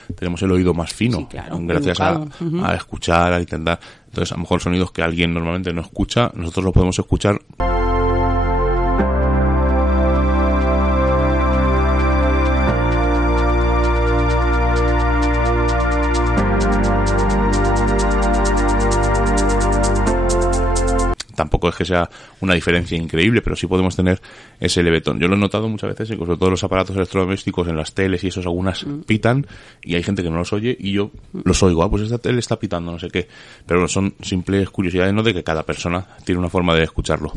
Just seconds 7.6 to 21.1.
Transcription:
Already playing: F1 A3 C4 F4 A4 C5 F5 C6
7.61 shaker
7.84 shaker
7.95 shaker
8.07 shaker
8.30 shaker
8.41 shaker
8.53 shaker
8.65 shaker
8.76 shaker
8.88 shaker
8.98 C2 C3 G3 C4 D4 E4 C5 E5 D6, shaker
9.22 shaker
9.34 shaker
9.45 shaker
9.68 shaker
9.80 shaker
9.92 shaker
10.15 shaker
10.26 shaker
10.38 shaker
10.49 shaker
10.61 shaker
10.72 shaker
10.84 shaker
11.07 shaker
11.18 shaker
11.30 shaker
11.41 shaker
11.53 shaker
11.64 shaker
11.76 shaker
11.99 shaker
12.11 shaker
12.22 shaker
12.34 shaker
12.45 shaker
12.57 shaker
12.67 A#1 A#2 F3 A#3 D4 F4 A#4 F5, shaker
12.91 shaker
13.03 shaker
13.14 shaker
13.38 shaker
13.49 shaker
13.61 shaker
13.84 shaker
13.95 shaker
14.07 shaker
14.18 shaker
14.30 shaker
14.41 shaker
14.53 shaker
14.76 shaker
14.88 shaker
14.99 shaker
15.22 shaker
15.34 shaker
15.45 shaker
15.68 shaker
15.80 shaker
15.91 shaker
16.03 shaker
16.15 shaker
16.26 shaker
16.36 G1 G2 F3 G3 A#3 D4 F4 G4 A#4 A#5, shaker
16.61 shaker
16.72 shaker
16.84 shaker
17.07 shaker
17.18 shaker
17.30 shaker
17.53 shaker
17.65 shaker
17.76 shaker
17.88 shaker
17.99 shaker
18.11 shaker
18.22 shaker
18.34 shaker
18.45 shaker
18.57 shaker
18.68 shaker
18.80 shaker
18.92 shaker
19.03 shaker
19.15 shaker
19.26 shaker
19.38 shaker
19.49 shaker
19.61 shaker
19.72 shaker
19.84 shaker
19.95 shaker
20.06 F1 A3 C4 F4 A4 C5 C6, shaker
20.30 shaker
20.41 shaker
20.53 shaker
20.76 shaker
20.88 shaker
20.99 shaker

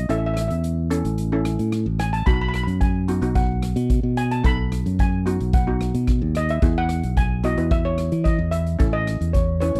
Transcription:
Already playing: D#5
0.09 A1 C#4 E4 A4 E5, closed hi-hat
0.18 E5
0.26 E5
0.34 E5, cross-stick, closed hi-hat
0.41 E5
0.48 E2 E5, closed hi-hat
0.64 closed hi-hat
0.90 C#4 E4 A4, closed hi-hat
1.05 A1, closed hi-hat
1.18 closed hi-hat
1.32 C#4 E4 A4
1.45 cross-stick, closed hi-hat
1.59 A2, closed hi-hat
1.72 cross-stick, closed hi-hat
1.86 A1
1.99 G#5, cross-stick, closed hi-hat
2.13 A5, closed hi-hat
2.26 B1 B3 D#4 F#4 B5, kick, closed hi-hat
2.34 B5
2.41 B5
2.49 B5
2.54 B5, cross-stick, closed hi-hat
2.64 F#2 B5
2.68 closed hi-hat
2.81 G#5, kick, closed hi-hat
3.08 B3 D#4 F#4, closed hi-hat
3.21 B1 B3 D#4 F#4, closed hi-hat
3.35 F#5, kick, closed hi-hat
3.62 cross-stick, closed hi-hat
3.76 B2, closed hi-hat
3.90 kick, closed hi-hat
4.03 B2
4.17 G#5, closed hi-hat
4.31 A5, closed hi-hat
4.44 B1 B3 D#4 A4 B5, kick, closed hi-hat
4.72 cross-stick, closed hi-hat
4.86 F#2, closed hi-hat
4.99 G#5, kick, closed hi-hat
5.26 B3 D#4 F#4, closed hi-hat
5.40 B1, closed hi-hat
5.53 F#5, kick, closed hi-hat
5.67 B3 D#4 F#4
5.81 cross-stick, closed hi-hat
5.94 B2, closed hi-hat
6.07 kick, cross-stick, closed hi-hat
6.22 D#2
6.35 D#5, cross-stick, closed hi-hat
6.49 E5, closed hi-hat
6.62 E2 B3 E4 G#4, kick, closed hi-hat
6.78 F#5
6.89 cross-stick, closed hi-hat
7.03 B1, closed hi-hat
7.17 G#5, kick, closed hi-hat
7.44 B3 E4 F#4 D#5, closed hi-hat
7.58 E2 B3 E4 B4, closed hi-hat
7.71 E5, kick, closed hi-hat
7.85 C#5
7.98 cross-stick, closed hi-hat
8.12 E3, closed hi-hat
8.24 D#5, kick, closed hi-hat
8.39 E2
8.51 E5, closed hi-hat
8.67 closed hi-hat
8.79 A1 C#4 E4 A4, kick, closed hi-hat
8.93 D#5
9.07 cross-stick, closed hi-hat
9.21 E2, closed hi-hat
9.33 C#5, kick, closed hi-hat
9.60 C#4 E4 B4 C#5, closed hi-hat
9.68 C#5
9.75 A1 C#5, closed hi-hat

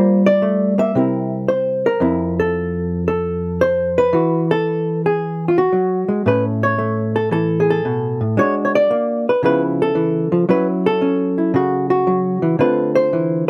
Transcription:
Already playing: G3 A#3 F4 A#4 C5
0.26 D5
0.42 A3
0.78 A#3 E5
0.95 C3 C4 E4 A#4
1.48 C5
1.86 A#4
2.00 F2 C4 E4
2.40 A4
3.08 A4
3.61 C5
3.98 B4
4.13 E3 F#4
4.51 A4
5.06 G#4
5.48 F4
5.58 F#4
5.72 F#3
6.08 G#3
6.26 A2 A3 C#4 B4
6.63 C#5
6.78 A3
7.16 A4
7.31 E3 A4
7.60 G#4
7.70 A4
7.85 B2
8.21 A2
8.37 G#3 D4 F#4 C#5
8.65 C#5
8.75 D5
8.91 A#3
9.29 B4
9.43 C#3 F3 B3 E4 B4
9.82 A4
9.95 E3
10.32 F3
10.49 F#3 C#4 E4 B4
10.86 A4
11.01 C#4
11.38 E4
11.54 C#3 F#4
11.90 F#4
12.07 F#3
12.42 E3
12.59 D3 A3 C4 F4 B4
12.95 C5
13.13 E3

